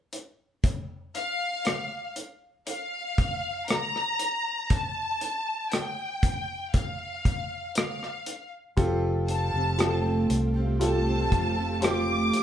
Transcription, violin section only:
1.16 2.13 F5 medium
2.68 3.66 F5 medium
3.70 4.71 A#5 medium
4.72 5.73 A5 medium
5.73 6.75 G5 medium
6.75 7.72 F5 medium
7.77 8.49 F5 medium
9.29 10.27 A5 medium
10.83 11.80 A5 medium
11.84 12.43 D6 medium

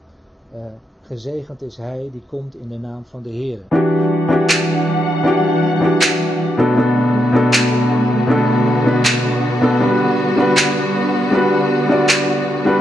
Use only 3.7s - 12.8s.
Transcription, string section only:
3.74 6.55 E3 medium
3.74 6.56 G3 medium
3.74 6.55 D4 medium
3.74 6.56 F#5 medium
6.58 12.80 D3 medium
6.58 9.78 A3 medium
6.58 12.80 B3 medium
6.58 12.80 F#4 medium
9.81 12.80 G3 medium

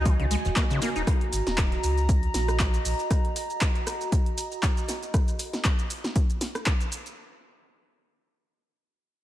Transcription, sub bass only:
0.00 0.36 C#2 medium
0.45 0.52 D#1 medium
0.96 1.03 D#1 medium
1.33 1.41 G#1 medium
1.47 1.76 D#1 loud
1.83 2.27 C#2 medium
2.34 2.78 A#1 loud
2.85 2.94 A#1 loud

